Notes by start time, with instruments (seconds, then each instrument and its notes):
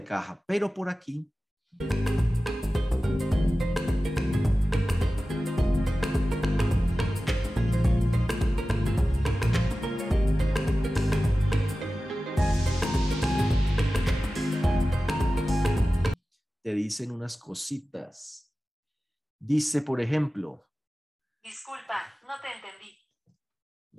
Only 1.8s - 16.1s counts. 1.90 analog synth bass G#1, tine electric piano D#3 G#3 C4 G4, finger snap, cross-stick, shaker
2.06 clean electric guitar C4 G#4, finger snap, cross-stick, shaker
2.18 analog synth bass A#1, kick, low conga, shaker
2.35 shaker
2.46 clean electric guitar C4 G#4, finger snap, cross-stick, low bongo, shaker
2.63 analog synth bass G#1, shaker
2.75 clean electric guitar D#4 C5, kick, high bongo, shaker
2.91 analog synth bass C2, low bongo, shaker
3.03 analog synth bass G1, tine electric piano D#3 G#3 C4 G4, clean electric guitar C#4 A#4, shaker
3.20 clean electric guitar D#4 C5, shaker
3.31 analog synth bass F1, tine electric piano D#3 G#3 C4 F4, ambient pad D#3 G#3 C4 F4, clean electric guitar G#4 D#5, kick, low conga, shaker
3.48 shaker
3.60 clean electric guitar D#4 C5, low conga, shaker
3.76 tine electric piano D#3 G#3 C4 F4, finger snap, cross-stick, shaker
3.88 kick, high bongo, shaker
4.05 clean electric guitar C#4 A#4, shaker
4.16 analog synth bass C2, tine electric piano D#3 G#3 C4 F4, finger snap, cross-stick, shaker
4.33 clean electric guitar C4 G#4, mid tom, high bongo, shaker
4.45 analog synth bass G#1, kick, low conga, shaker
4.61 shaker
4.72 clean electric guitar C#4 A#4, finger snap, cross-stick, mid tom, low bongo, shaker
4.89 analog synth bass F1, finger snap, cross-stick, shaker
5.01 clean electric guitar D#4 C5, kick, high bongo, shaker
5.18 low bongo, shaker
5.29 tine electric piano D#3 G#3 C4 F4, clean electric guitar C4 G#4, shaker
5.46 clean electric guitar D#4 C5, shaker
5.58 analog synth bass F1, tine electric piano D#3 G#3 C4 F4, clean electric guitar G#4 D#5, kick, low conga, shaker
5.74 shaker
5.86 clean electric guitar D#4 C5, low conga, shaker
6.02 tine electric piano D#3 G#3 C4 F4, finger snap, cross-stick, shaker
6.14 kick, high bongo, shaker
6.31 clean electric guitar C#4 A#4, shaker
6.43 analog synth bass G#1, tine electric piano D#3 G#3 C4 F4, finger snap, cross-stick, shaker
6.59 clean electric guitar C4 G#4, finger snap, cross-stick, mid tom, high bongo, shaker
6.71 analog synth bass F1, kick, low conga, shaker
6.88 shaker
6.99 clean electric guitar C#4 A#4, finger snap, cross-stick, mid tom, low bongo, shaker
7.16 shaker
7.28 clean electric guitar D#4 C5, kick, clap, high bongo, shaker
7.44 low bongo, shaker
7.56 analog synth bass A#1, tine electric piano C#3 G#3 A#3 F4, ambient pad C#3 G#3 A#3, clean electric guitar C#4 G#4, shaker
7.73 clean electric guitar D#4 C5, shaker
7.84 tine electric piano C#3 G#3 A#3 F4, clean electric guitar F4 C#5, kick, swell, low conga, shaker
8.01 shaker
8.13 clean electric guitar D#4 C5, low conga, shaker
8.29 tine electric piano C#3 G#3 A#3 F4, finger snap, cross-stick, shaker
8.41 kick, high bongo, shaker
8.58 clean electric guitar C#4 A#4, shaker
8.69 analog synth bass G#1, tine electric piano C#3 G#3 A#3 F4, finger snap, cross-stick, shaker
8.86 clean electric guitar C4 G#4, mid tom, high bongo, shaker
8.98 analog synth bass C#2, kick, low conga, shaker
9.14 shaker
9.25 clean electric guitar C#4 A#4, finger snap, cross-stick, mid tom, low bongo, shaker
9.42 analog synth bass A#1, finger snap, cross-stick, shaker
9.54 clean electric guitar F4 C5, kick, clap, high bongo, shaker
9.71 low bongo, shaker
9.82 tine electric piano C#3 G#3 A#3 F4, clean electric guitar C#4 A#4, shaker
9.99 clean electric guitar F4 C#5, shaker
10.10 analog synth bass G#1, tine electric piano D#3 G#3 C4 G4, ambient pad D#3 C4 G4, clean electric guitar G4 D#5, kick, low conga, shaker
10.27 shaker
10.39 clean electric guitar D#4 C5, low conga, shaker
10.55 tine electric piano D#3 G#3 C4 G4, finger snap, cross-stick, shaker
10.67 kick, high bongo, shaker
10.84 clean electric guitar C#4 A#4, shaker
10.95 analog synth bass G#1, tine electric piano D#3 G#3 C4 G4, finger snap, cross-stick, open hi-hat, shaker
11.12 clean electric guitar C4 G#4, finger snap, cross-stick, mid tom, high bongo, shaker
11.24 analog synth bass G#1, kick, low conga, shaker
11.41 shaker
11.52 clean electric guitar C#4 A#4, finger snap, cross-stick, mid tom, low bongo, shaker
11.69 shaker
11.82 clean electric guitar D#4 C5
12.10 clean electric guitar C4 G#4
12.26 clean electric guitar D#4 C5
12.37 analog synth bass F1, tine electric piano D#3 G#3 C4 F4, ambient pad D#3 G#3 C4 F4, clean electric guitar G#4 D#5, flute G#5, kick, downlifter, low conga, shaker
12.54 shaker
12.66 clean electric guitar D#4 C5, low conga, shaker
12.82 tine electric piano D#3 G#3 C4 F4, flute A#5, finger snap, cross-stick, low bongo, shaker
12.94 kick, high bongo, shaker
13.11 clean electric guitar C#4 A#4, shaker
13.22 analog synth bass C2, tine electric piano D#3 G#3 C4 F4, flute G#5, finger snap, cross-stick, open hi-hat, shaker
13.39 clean electric guitar C4 G#4, mid tom, high bongo, shaker
13.51 analog synth bass G#1, kick, low conga, shaker
13.67 shaker
13.78 clean electric guitar C#4 A#4, finger snap, cross-stick, mid tom, low bongo, shaker
13.95 analog synth bass F1, finger snap, cross-stick, shaker
14.07 clean electric guitar D#4 C5, kick, clap, high bongo, shaker
14.24 low bongo, shaker
14.35 tine electric piano D#3 G#3 C4 F4, clean electric guitar C4 G#4, open hi-hat, shaker
14.52 clean electric guitar D#4 C5, shaker
14.63 analog synth bass F1, tine electric piano D#3 G#3 C4 F4, ambient pad A#3, clean electric guitar G#4 D#5, flute G#5, kick, low conga, shaker
14.80 shaker
14.92 clean electric guitar D#4 C5, low conga, shaker
15.08 tine electric piano D#3 G#3 C4 F4, flute A#5, finger snap, cross-stick, low bongo, shaker
15.20 kick, high bongo, shaker
15.37 clean electric guitar C#4 A#4, shaker
15.48 analog synth bass G#1, tine electric piano D#3 G#3 C4 F4, flute G#5, open hi-hat, shaker
15.65 clean electric guitar C4 G#4, finger snap, cross-stick, mid tom, high bongo, shaker
15.77 analog synth bass F1, kick, low conga, shaker
15.93 shaker
16.05 clean electric guitar C#4 A#4, finger snap, cross-stick, mid tom, low bongo, shaker